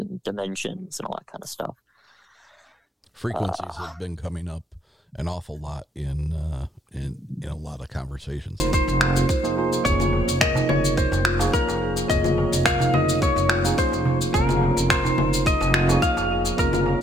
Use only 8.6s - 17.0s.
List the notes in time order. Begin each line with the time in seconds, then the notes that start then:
Already playing: F1 F3 A#3 D#4 G#4 C5
8.60 shaker
8.73 C5, kick, shaker
8.88 F1, shaker
9.01 finger snap
9.16 F4, shaker
9.29 C5, kick, shaker
9.43 F1 F3 A#3 D#4 G#4 C5, shaker
9.56 F3 A#3 D#4 F4 G#4 C5
9.72 F4, shaker
9.83 F1 F3 A#3 C#4 D#4 F4 G#4 C#5, kick, shaker
10.00 F4, low conga, shaker
10.13 darbuka ka
10.28 F1, shaker
10.41 A#4 D#5, finger snap, kick, shaker
10.55 D#4, darbuka ka, darbuka dum, shaker
10.69 F1 C#5, low conga
10.85 shaker
10.97 C5, kick, shaker
11.12 F1, darbuka ka, shaker
11.25 F4, finger snap
11.38 F3 A#3 D#4 G#4 C#5 F5, darbuka tek, shaker
11.53 A#4, kick, shaker
11.67 F1, darbuka ka, darbuka tek, shaker
11.81 G#4
11.96 darbuka ka, shaker
12.07 F1 F3 A#3 D#4 F4 G#4 D#5, kick, shaker
12.11 C#5
12.24 F4, low conga, shaker
12.38 darbuka ka
12.52 F1, shaker
12.65 A#4 F5, finger snap, kick, shaker
12.80 D#4, darbuka ka, darbuka dum, shaker
12.94 F1 D#5, low conga
13.09 shaker
13.22 C#5, kick, shaker
13.36 F1, shaker
13.49 F4, finger snap, darbuka tek
13.63 F3 A#3 C#4 D#4 G#4 F5, shaker
13.78 C5, kick, shaker
13.92 F1, darbuka ka, shaker
14.05 G#4, darbuka dum
14.21 shaker
14.32 F1 F3 A#3 D#4 F4 G#4 A#4, kick, shaker
14.36 C#4
14.49 F4, low conga, shaker
14.61 darbuka ka
14.77 F1, shaker
14.90 A#4 C5, finger snap, kick, shaker
15.04 D#4, darbuka ka, darbuka dum, shaker
15.18 F1, low conga
15.33 shaker
15.46 D#5, kick, shaker
15.61 F1, darbuka ka, shaker
15.74 F4, finger snap
15.87 F3 A#3 D#4 G#4 C#5 F5, darbuka tek, shaker
16.02 F5, kick, shaker
16.17 F1, darbuka ka, darbuka tek, shaker
16.30 G#4
16.45 darbuka ka, shaker
16.56 F1 F3 A#3 D#4 F4 G#4 A#4, kick, shaker
16.60 C#4
16.72 F4, low conga, shaker
16.86 darbuka ka